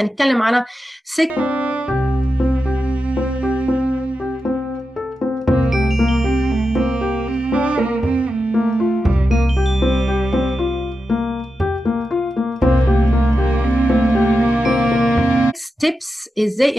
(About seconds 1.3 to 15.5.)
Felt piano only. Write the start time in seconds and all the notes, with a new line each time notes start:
1.37 C4
1.88 G4
2.40 C4
2.66 G4
3.17 C4
3.43 G4
3.68 C4
4.20 G4
4.45 C4
4.96 A4
5.21 C4
5.47 C4
5.73 G4
5.99 A#3
6.24 G4
6.75 C4
7.01 G4
7.52 C4
7.77 A#4
8.54 A#3
8.80 F4
9.31 A#3
9.57 G4
9.82 C4
10.08 G4
10.33 C4
10.59 F4
11.10 A#3
11.60 G4
11.85 A#3
12.11 F4
12.36 A#3
12.62 C4
12.87 G4
13.13 A#3
13.38 G4
13.90 C4
14.15 G4
14.66 C4
14.92 A#4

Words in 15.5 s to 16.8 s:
steps إزاي